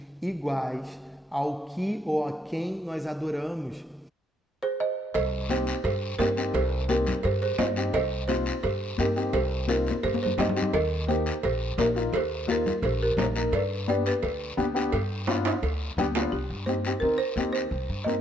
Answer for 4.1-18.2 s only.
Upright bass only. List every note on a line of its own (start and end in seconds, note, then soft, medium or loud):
5.15 5.71 C2 medium
5.84 6.12 G2 medium
6.19 6.47 G2 medium
6.54 7.10 C2 loud
7.24 7.52 G2 medium
7.59 7.87 G2 medium
7.93 8.49 C2 medium
8.64 8.92 G2 medium
8.99 9.27 G2 medium
9.33 9.89 C2 loud
10.04 10.32 G2 medium
10.38 10.66 G2 medium
10.73 11.29 D#2 medium
11.43 11.71 A#1 medium
11.78 12.06 A#1 medium
12.12 12.69 D#2 medium
12.82 13.11 A#1 medium
13.17 13.45 A#1 medium
13.52 14.08 G2 loud
14.23 14.51 D2 medium
14.58 14.86 D2 medium
14.93 15.49 G2 loud
15.63 15.90 D2 loud
15.97 16.25 D2 medium
16.32 16.46 C2 medium
16.50 16.92 G2 medium
17.02 17.16 D#2 medium
17.36 17.64 D#2 medium
17.71 17.85 C2 medium
17.89 18.21 G2 medium